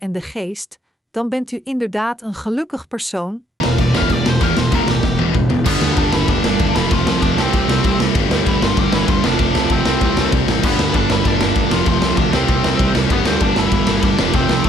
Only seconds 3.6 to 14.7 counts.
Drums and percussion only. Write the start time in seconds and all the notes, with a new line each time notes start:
3.63 snare
3.78 kick, crash
3.95 snare
4.02 kick
4.10 kick, crash
4.26 snare
4.41 kick, crash
4.57 snare
4.72 kick, crash
4.88 snare
5.03 kick, snare
5.19 high tom
5.34 kick, mid tom
5.50 floor tom
5.66 kick, crash
5.81 snare
5.96 kick, ride
6.13 snare
6.28 kick, ride
6.44 snare
6.59 kick, ride
6.76 snare
6.91 kick, ride
7.07 snare
7.22 kick, ride
7.38 snare
7.53 kick, ride
7.69 snare
7.84 kick, ride
8.00 snare
8.15 kick, ride
8.31 snare
8.46 kick, ride
8.62 snare
8.77 kick, ride
8.92 snare
9.08 kick, ride
9.24 snare
9.39 kick, ride
9.55 snare
9.70 kick, ride
9.85 snare
10.01 kick, ride
10.17 snare
10.32 kick, ride
10.48 snare
10.63 kick, crash
10.79 snare
10.94 kick, ride
11.10 snare
11.25 kick, ride
11.41 snare
11.55 kick, ride
11.71 snare
11.86 kick, ride
12.02 snare
12.17 kick, ride
12.33 snare
12.48 kick, ride
12.64 snare
12.79 kick, ride
12.95 snare
13.10 kick, ride
13.25 snare
13.40 kick, ride
13.56 snare
13.72 kick, ride
13.87 snare
14.03 kick, ride
14.19 snare
14.33 kick, ride
14.49 snare
14.64 kick, ride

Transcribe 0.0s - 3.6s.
en de geest, dan bent u inderdaad een gelukkig persoon,